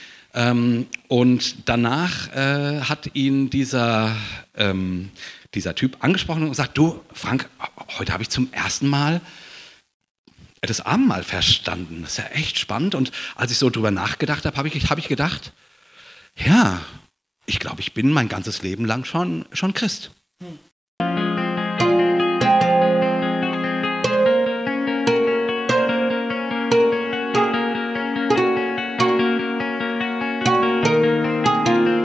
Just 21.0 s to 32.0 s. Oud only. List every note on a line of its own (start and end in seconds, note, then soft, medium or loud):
21.00 21.79 F4 loud
21.80 22.37 F4 medium
22.41 22.60 C4 medium
22.61 23.80 C4 medium
24.04 25.07 C5 loud
25.07 25.69 A#4 loud
25.69 26.68 C5 loud
26.72 27.34 A#4 loud
27.35 28.29 G#4 loud
28.30 28.37 G#4 medium
28.37 28.75 F#4 medium
29.00 30.39 F#4 medium
30.46 30.85 F#4 loud
30.85 31.42 A#4 loud
31.46 31.65 G#4 loud
31.66 32.04 F4 medium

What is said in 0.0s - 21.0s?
Ähm, und danach äh, hat ihn dieser, ähm, dieser Typ angesprochen und gesagt, du Frank, heute habe ich zum ersten Mal das Abendmahl verstanden. Das ist ja echt spannend. Und als ich so drüber nachgedacht habe, habe ich, hab ich gedacht, ja, ich glaube, ich bin mein ganzes Leben lang schon, schon Christ.